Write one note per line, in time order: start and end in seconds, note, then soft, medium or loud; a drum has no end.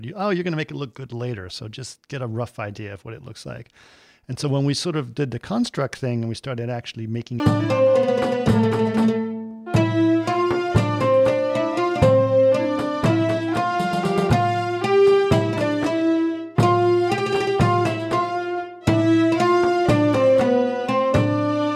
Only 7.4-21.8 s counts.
7.40 7.61 D4 medium
7.40 7.70 D4 medium
7.40 7.68 D5 medium
7.46 riq medium
7.46 frame drum medium
7.46 darbuka dum medium
7.60 7.71 E4 medium
7.69 7.97 C4 medium
7.69 7.80 D4 medium
7.69 7.97 C5 medium
7.78 7.88 C4 medium
7.86 7.96 D4 medium
7.94 8.49 B3 medium
7.94 8.02 B3 medium
7.94 8.10 C5 medium
8.03 8.07 B3 medium
8.08 8.16 B3 medium
8.08 8.48 B4 medium
8.18 8.23 B3 medium
8.22 8.31 B3 medium
8.22 riq soft
8.22 darbuka tek medium
8.22 frame drum medium
8.32 8.41 B3 medium
8.46 8.52 A3 medium
8.46 8.62 A#3 medium
8.46 9.24 A4 medium
8.46 riq medium
8.46 frame drum medium
8.46 darbuka dum medium
8.53 8.61 A3 soft
8.62 9.24 A3 medium
8.62 8.70 A3 medium
8.72 8.78 A3 soft
8.72 riq medium
8.72 darbuka tek medium
8.72 frame drum medium
8.79 8.85 A3 soft
8.85 8.93 A3 soft
8.85 riq soft
8.94 9.00 A3 soft
8.94 riq soft
8.94 frame drum medium
8.99 9.07 A3 soft
8.99 darbuka tek medium
9.08 9.15 A3 medium
9.51 darbuka ka soft
9.67 9.76 F4 medium
9.74 10.25 E4 medium
9.74 10.27 E4 loud
9.74 10.22 E5 medium
9.74 riq medium
9.74 frame drum medium
9.74 darbuka dum medium
10.25 10.37 E4 medium
10.25 10.78 F4 medium
10.25 10.76 F5 medium
10.37 10.77 F4 medium
10.50 darbuka tek medium
10.50 frame drum medium
10.74 11.01 D4 medium
10.74 11.00 D5 medium
10.74 riq medium
10.74 darbuka dum medium
10.74 frame drum medium
10.78 11.00 D4 medium
11.00 11.26 C4 medium
11.00 11.27 C4 medium
11.00 11.26 C5 medium
11.00 riq soft
11.00 frame drum medium
11.14 riq soft
11.25 11.79 D4 medium
11.25 11.53 D4 medium
11.25 11.51 D5 medium
11.25 riq soft
11.25 darbuka tek medium
11.25 frame drum medium
11.52 11.77 E4 medium
11.52 11.77 E5 medium
11.76 11.95 F4 medium
11.76 12.00 F4 medium
11.76 12.02 F5 medium
11.76 darbuka ka soft
11.95 12.02 D4 medium
12.00 12.25 C4 medium
12.00 12.50 C4 medium
12.00 12.53 C5 medium
12.00 riq medium
12.00 darbuka dum loud
12.00 frame drum medium
12.26 12.53 C4 medium
12.51 12.60 D4 medium
12.51 13.05 D4 medium
12.51 13.04 D5 medium
12.51 darbuka ka soft
12.59 12.66 E4 medium
12.65 13.05 D4 medium
12.78 riq soft
12.78 darbuka tek medium
12.78 frame drum medium
13.03 13.09 E4 medium
13.03 13.52 E4 medium
13.03 13.48 E5 medium
13.03 riq medium
13.03 darbuka dum medium
13.03 frame drum medium
13.08 13.17 F4 medium
13.16 13.28 E4 medium
13.29 13.53 E4 medium
13.29 riq soft
13.29 darbuka tek medium
13.29 frame drum medium
13.42 riq soft
13.49 14.05 F4 medium
13.49 13.55 G5 medium
13.54 14.31 F4 medium
13.54 14.30 F5 medium
13.54 riq soft
13.54 darbuka tek medium
13.54 frame drum medium
13.79 riq medium
13.79 darbuka tek medium
13.91 riq medium
13.91 darbuka ka medium
14.03 14.30 G4 medium
14.03 riq medium
14.03 darbuka tek medium
14.16 riq medium
14.16 darbuka ka medium
14.29 14.83 F4 medium
14.29 14.84 F4 loud
14.29 14.78 F5 medium
14.29 riq medium
14.29 darbuka dum medium
14.29 frame drum medium
14.81 15.32 G4 medium
14.81 15.31 G4 medium
14.81 15.33 G5 medium
15.06 riq soft
15.06 darbuka tek medium
15.06 frame drum medium
15.31 15.58 E4 medium
15.31 15.51 E4 medium
15.31 15.58 E5 medium
15.31 riq medium
15.31 frame drum medium
15.31 darbuka dum medium
15.53 15.84 D4 medium
15.53 15.58 E4 medium
15.57 15.85 D4 medium
15.57 15.81 D5 medium
15.57 riq soft
15.57 darbuka tek medium
15.57 frame drum medium
15.71 riq soft
15.83 16.33 E4 medium
15.83 16.32 E4 medium
15.83 16.34 E5 medium
15.83 riq soft
15.83 darbuka tek medium
15.83 frame drum medium
16.34 darbuka ka soft
16.57 17.11 F4 medium
16.57 17.06 F5 medium
16.57 riq medium
16.57 frame drum medium
16.57 darbuka dum medium
16.63 17.11 F4 loud
17.09 17.61 G4 medium
17.09 17.17 G4 loud
17.09 17.60 G5 loud
17.18 17.25 G4 medium
17.26 17.31 G4 medium
17.32 17.39 G4 medium
17.32 riq soft
17.32 darbuka tek medium
17.32 frame drum medium
17.40 17.46 G4 medium
17.47 17.55 G4 medium
17.59 17.86 F4 medium
17.59 17.84 F4 medium
17.59 17.83 F5 medium
17.59 riq medium
17.59 frame drum medium
17.59 darbuka dum medium
17.84 18.13 E4 medium
17.84 18.11 E4 medium
17.84 18.11 E5 medium
17.84 riq soft
17.84 darbuka tek medium
17.84 frame drum medium
17.99 riq soft
18.11 18.35 F4 medium
18.11 18.59 F4 medium
18.11 18.23 E5 medium
18.11 riq soft
18.11 darbuka tek medium
18.11 frame drum medium
18.23 18.58 F5 medium
18.36 18.59 F4 medium
18.63 darbuka ka soft
18.85 18.95 E4 medium
18.85 19.28 E4 loud
18.85 19.33 E5 medium
18.85 riq medium
18.85 darbuka dum medium
18.85 frame drum medium
18.93 19.02 D4 medium
19.00 19.36 E4 medium
19.32 19.38 E4 medium
19.37 19.90 F4 medium
19.37 19.89 F4 loud
19.37 19.88 F5 medium
19.63 darbuka tek medium
19.63 frame drum medium
19.87 20.15 D4 medium
19.87 20.14 D4 loud
19.87 20.38 D5 medium
19.87 riq medium
19.87 frame drum medium
19.87 darbuka dum medium
20.13 20.42 C4 medium
20.13 20.38 C4 medium
20.13 riq soft
20.13 darbuka tek medium
20.13 frame drum medium
20.26 riq soft
20.38 20.90 B3 medium
20.38 20.92 B3 medium
20.38 20.90 B4 medium
20.38 riq soft
20.38 darbuka tek medium
20.38 frame drum medium
20.89 21.14 C4 medium
20.89 21.16 C5 medium
20.89 darbuka ka soft
21.14 21.76 D4 medium
21.14 21.76 D5 medium
21.14 riq medium
21.14 frame drum medium
21.14 darbuka dum medium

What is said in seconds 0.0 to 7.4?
You, oh, you're going to make it look good later, so just get a rough idea of what it looks like. And so when we sort of did the construct thing and we started actually making